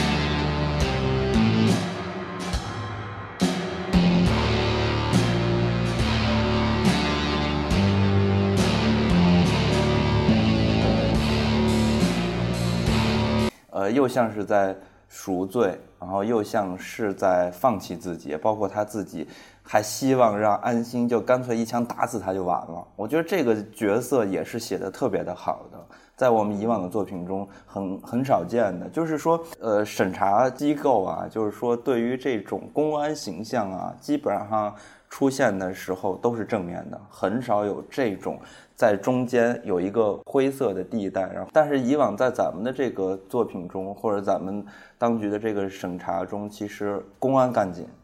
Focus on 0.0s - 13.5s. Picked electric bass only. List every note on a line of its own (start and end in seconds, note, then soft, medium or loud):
0.00 0.77 D2 loud
0.81 1.30 C2 loud
1.34 1.65 A1 loud
3.93 4.24 F1 loud
4.27 5.09 D1 loud
5.13 5.95 A#1 medium
5.99 6.81 D1 medium
6.84 7.66 D2 medium
7.71 8.53 G1 loud
8.57 9.06 D1 medium
9.10 9.40 F1 loud
9.44 10.25 D1 medium
10.29 11.11 A1 loud
11.15 11.97 D1 medium
12.01 12.83 A#1 medium
12.86 13.49 D1 medium